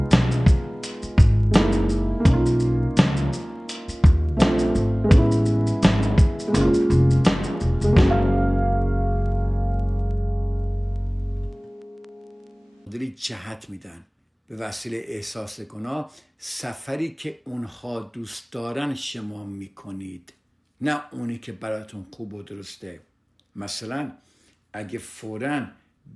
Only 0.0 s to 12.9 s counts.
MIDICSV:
0, 0, Header, 1, 6, 480
1, 0, Start_track
1, 0, Key_signature, 6, "major"
1, 0, Tempo, 714286
1, 1513, Time_signature, 4, 2, 24, 8
1, 8643, End_track
2, 0, Start_track
2, 0, Title_t, "Kalimba"
2, 0, Program_c, 0, 108
2, 5361, Note_on_c, 0, 66, 79
2, 6770, Note_off_c, 0, 66, 0
2, 8643, End_track
3, 0, Start_track
3, 0, Title_t, "Felt piano"
3, 0, Program_c, 1, 0
3, 0, Control_c, 1, 64, 127
3, 0, Note_on_c, 1, 56, 82
3, 0, Note_on_c, 1, 59, 72
3, 0, Note_on_c, 1, 63, 84
3, 0, Note_on_c, 1, 65, 89
3, 987, Note_off_c, 1, 56, 0
3, 1001, Note_off_c, 1, 59, 0
3, 1014, Note_on_c, 1, 56, 68
3, 1016, Note_off_c, 1, 63, 0
3, 1030, Note_on_c, 1, 57, 56
3, 1031, Note_off_c, 1, 65, 0
3, 1042, Control_c, 1, 64, 0
3, 1045, Note_on_c, 1, 63, 67
3, 1061, Note_on_c, 1, 64, 76
3, 1074, Note_on_c, 1, 58, 72
3, 1080, Note_off_c, 1, 57, 0
3, 1176, Control_c, 1, 64, 127
3, 1468, Note_off_c, 1, 58, 0
3, 1478, Note_on_c, 1, 58, 80
3, 1504, Note_off_c, 1, 56, 0
3, 1509, Note_on_c, 1, 61, 69
3, 1519, Note_off_c, 1, 63, 0
3, 1523, Control_c, 1, 64, 0
3, 1527, Note_off_c, 1, 64, 0
3, 1539, Note_on_c, 1, 63, 76
3, 1567, Note_on_c, 1, 65, 91
3, 1630, Control_c, 1, 64, 127
3, 2909, Note_off_c, 1, 58, 0
3, 2924, Note_off_c, 1, 61, 0
3, 2935, Note_on_c, 1, 57, 80
3, 2939, Note_off_c, 1, 63, 0
3, 2948, Note_on_c, 1, 60, 67
3, 2953, Note_off_c, 1, 65, 0
3, 2962, Control_c, 1, 64, 0
3, 2965, Note_on_c, 1, 62, 63
3, 2978, Note_on_c, 1, 65, 85
3, 3093, Control_c, 1, 64, 127
3, 3388, Note_on_c, 1, 56, 88
3, 3419, Note_on_c, 1, 59, 75
3, 3424, Note_off_c, 1, 57, 0
3, 3431, Note_off_c, 1, 60, 0
3, 3439, Note_off_c, 1, 62, 0
3, 3441, Control_c, 1, 64, 0
3, 3445, Note_off_c, 1, 65, 0
3, 3447, Note_on_c, 1, 61, 70
3, 3479, Note_on_c, 1, 64, 83
3, 3580, Control_c, 1, 64, 127
3, 4343, Note_off_c, 1, 56, 0
3, 4353, Note_on_c, 1, 56, 79
3, 4367, Note_off_c, 1, 59, 0
3, 4381, Note_off_c, 1, 61, 0
3, 4383, Note_on_c, 1, 58, 69
3, 4397, Note_off_c, 1, 64, 0
3, 4401, Control_c, 1, 64, 0
3, 4413, Note_on_c, 1, 61, 70
3, 4442, Note_on_c, 1, 65, 93
3, 4533, Control_c, 1, 64, 127
3, 5258, Note_off_c, 1, 56, 0
3, 5268, Note_on_c, 1, 56, 79
3, 5317, Note_off_c, 1, 58, 0
3, 5327, Note_on_c, 1, 58, 76
3, 5344, Note_off_c, 1, 61, 0
3, 5359, Note_off_c, 1, 65, 0
3, 5362, Control_c, 1, 64, 0
3, 5389, Note_on_c, 1, 61, 80
3, 5446, Note_on_c, 1, 77, 95
3, 5496, Control_c, 1, 64, 127
3, 7602, Note_off_c, 1, 56, 0
3, 7660, Note_off_c, 1, 58, 0
3, 7722, Note_off_c, 1, 61, 0
3, 7779, Note_off_c, 1, 77, 0
3, 8643, End_track
4, 0, Start_track
4, 0, Title_t, "Upright bass"
4, 0, Program_c, 2, 32
4, 75, Note_on_c, 2, 35, 97
4, 271, Note_off_c, 2, 35, 0
4, 793, Note_on_c, 2, 32, 96
4, 1034, Note_off_c, 2, 32, 0
4, 1034, Note_on_c, 2, 30, 101
4, 1427, Note_off_c, 2, 30, 0
4, 1515, Note_on_c, 2, 35, 104
4, 1908, Note_off_c, 2, 35, 0
4, 1995, Note_on_c, 2, 37, 93
4, 2191, Note_off_c, 2, 37, 0
4, 2714, Note_on_c, 2, 39, 91
4, 2955, Note_off_c, 2, 39, 0
4, 2955, Note_on_c, 2, 34, 93
4, 3151, Note_off_c, 2, 34, 0
4, 3193, Note_on_c, 2, 32, 82
4, 3390, Note_off_c, 2, 32, 0
4, 3435, Note_on_c, 2, 33, 106
4, 3828, Note_off_c, 2, 33, 0
4, 3915, Note_on_c, 2, 32, 96
4, 4111, Note_off_c, 2, 32, 0
4, 4395, Note_on_c, 2, 30, 110
4, 4503, Note_off_c, 2, 30, 0
4, 4636, Note_on_c, 2, 29, 94
4, 4832, Note_off_c, 2, 29, 0
4, 4878, Note_on_c, 2, 30, 91
4, 4985, Note_off_c, 2, 30, 0
4, 5116, Note_on_c, 2, 28, 86
4, 5224, Note_off_c, 2, 28, 0
4, 5249, Note_on_c, 2, 29, 79
4, 5336, Note_off_c, 2, 29, 0
4, 5353, Note_on_c, 2, 30, 98
4, 7686, Note_off_c, 2, 30, 0
4, 8643, End_track
5, 0, Start_track
5, 0, Title_t, "Muted upright bass strokes"
5, 691, Note_on_c, 9, 29, 48
5, 758, Note_off_c, 9, 29, 0
5, 2608, Note_on_c, 9, 29, 47
5, 2675, Note_off_c, 9, 29, 0
5, 4529, Note_on_c, 9, 29, 47
5, 4596, Note_off_c, 9, 29, 0
5, 8643, End_track
6, 0, Start_track
6, 0, Title_t, "Drums"
6, 75, Note_on_c, 9, 42, 61
6, 75, Note_on_c, 9, 82, 66
6, 88, Note_on_c, 9, 38, 116
6, 142, Note_off_c, 9, 42, 0
6, 142, Note_off_c, 9, 82, 0
6, 155, Note_off_c, 9, 38, 0
6, 211, Note_on_c, 9, 82, 47
6, 278, Note_off_c, 9, 82, 0
6, 312, Note_on_c, 9, 36, 98
6, 320, Note_on_c, 9, 82, 54
6, 379, Note_off_c, 9, 36, 0
6, 387, Note_off_c, 9, 82, 0
6, 561, Note_on_c, 9, 42, 78
6, 561, Note_on_c, 9, 82, 80
6, 628, Note_off_c, 9, 42, 0
6, 628, Note_off_c, 9, 82, 0
6, 689, Note_on_c, 9, 82, 42
6, 756, Note_off_c, 9, 82, 0
6, 792, Note_on_c, 9, 36, 87
6, 802, Note_on_c, 9, 82, 39
6, 859, Note_off_c, 9, 36, 0
6, 869, Note_off_c, 9, 82, 0
6, 1034, Note_on_c, 9, 42, 69
6, 1034, Note_on_c, 9, 82, 65
6, 1045, Note_on_c, 9, 38, 116
6, 1102, Note_off_c, 9, 42, 0
6, 1102, Note_off_c, 9, 82, 0
6, 1113, Note_off_c, 9, 38, 0
6, 1160, Note_on_c, 9, 82, 57
6, 1227, Note_off_c, 9, 82, 0
6, 1273, Note_on_c, 9, 82, 42
6, 1340, Note_off_c, 9, 82, 0
6, 1514, Note_on_c, 9, 36, 108
6, 1516, Note_on_c, 9, 42, 62
6, 1516, Note_on_c, 9, 82, 57
6, 1581, Note_off_c, 9, 36, 0
6, 1583, Note_off_c, 9, 42, 0
6, 1583, Note_off_c, 9, 82, 0
6, 1653, Note_on_c, 9, 82, 51
6, 1720, Note_off_c, 9, 82, 0
6, 1747, Note_on_c, 9, 82, 46
6, 1814, Note_off_c, 9, 82, 0
6, 1995, Note_on_c, 9, 42, 67
6, 1995, Note_on_c, 9, 82, 66
6, 2008, Note_on_c, 9, 38, 113
6, 2062, Note_off_c, 9, 42, 0
6, 2062, Note_off_c, 9, 82, 0
6, 2075, Note_off_c, 9, 38, 0
6, 2129, Note_on_c, 9, 82, 46
6, 2196, Note_off_c, 9, 82, 0
6, 2239, Note_on_c, 9, 82, 56
6, 2306, Note_off_c, 9, 82, 0
6, 2482, Note_on_c, 9, 42, 74
6, 2482, Note_on_c, 9, 82, 80
6, 2549, Note_off_c, 9, 42, 0
6, 2549, Note_off_c, 9, 82, 0
6, 2613, Note_on_c, 9, 82, 42
6, 2680, Note_off_c, 9, 82, 0
6, 2713, Note_on_c, 9, 36, 84
6, 2724, Note_on_c, 9, 82, 42
6, 2780, Note_off_c, 9, 36, 0
6, 2791, Note_off_c, 9, 82, 0
6, 2957, Note_on_c, 9, 42, 65
6, 2957, Note_on_c, 9, 82, 67
6, 2968, Note_on_c, 9, 38, 113
6, 3025, Note_off_c, 9, 42, 0
6, 3025, Note_off_c, 9, 82, 0
6, 3036, Note_off_c, 9, 38, 0
6, 3083, Note_on_c, 9, 82, 55
6, 3150, Note_off_c, 9, 82, 0
6, 3194, Note_on_c, 9, 82, 45
6, 3261, Note_off_c, 9, 82, 0
6, 3434, Note_on_c, 9, 36, 116
6, 3437, Note_on_c, 9, 42, 60
6, 3437, Note_on_c, 9, 82, 59
6, 3501, Note_off_c, 9, 36, 0
6, 3504, Note_off_c, 9, 42, 0
6, 3504, Note_off_c, 9, 82, 0
6, 3572, Note_on_c, 9, 82, 48
6, 3639, Note_off_c, 9, 82, 0
6, 3667, Note_on_c, 9, 82, 48
6, 3735, Note_off_c, 9, 82, 0
6, 3810, Note_on_c, 9, 82, 47
6, 3877, Note_off_c, 9, 82, 0
6, 3915, Note_on_c, 9, 42, 66
6, 3915, Note_on_c, 9, 82, 67
6, 3928, Note_on_c, 9, 38, 108
6, 3982, Note_off_c, 9, 42, 0
6, 3982, Note_off_c, 9, 82, 0
6, 3995, Note_off_c, 9, 38, 0
6, 4049, Note_on_c, 9, 82, 45
6, 4117, Note_off_c, 9, 82, 0
6, 4151, Note_on_c, 9, 36, 93
6, 4156, Note_on_c, 9, 82, 55
6, 4218, Note_off_c, 9, 36, 0
6, 4223, Note_off_c, 9, 82, 0
6, 4297, Note_on_c, 9, 82, 47
6, 4364, Note_off_c, 9, 82, 0
6, 4400, Note_on_c, 9, 42, 78
6, 4400, Note_on_c, 9, 82, 83
6, 4467, Note_off_c, 9, 42, 0
6, 4467, Note_off_c, 9, 82, 0
6, 4529, Note_on_c, 9, 82, 43
6, 4596, Note_off_c, 9, 82, 0
6, 4642, Note_on_c, 9, 82, 38
6, 4709, Note_off_c, 9, 82, 0
6, 4777, Note_on_c, 9, 82, 44
6, 4844, Note_off_c, 9, 82, 0
6, 4871, Note_on_c, 9, 42, 64
6, 4871, Note_on_c, 9, 82, 65
6, 4882, Note_on_c, 9, 38, 117
6, 4939, Note_off_c, 9, 42, 0
6, 4939, Note_off_c, 9, 82, 0
6, 4949, Note_off_c, 9, 38, 0
6, 4999, Note_on_c, 9, 82, 54
6, 5066, Note_off_c, 9, 82, 0
6, 5110, Note_on_c, 9, 82, 41
6, 5177, Note_off_c, 9, 82, 0
6, 5252, Note_on_c, 9, 82, 52
6, 5319, Note_off_c, 9, 82, 0
6, 5352, Note_on_c, 9, 36, 99
6, 5365, Note_on_c, 9, 38, 102
6, 5419, Note_off_c, 9, 36, 0
6, 5433, Note_off_c, 9, 38, 0
6, 8643, End_track
0, 0, End_of_file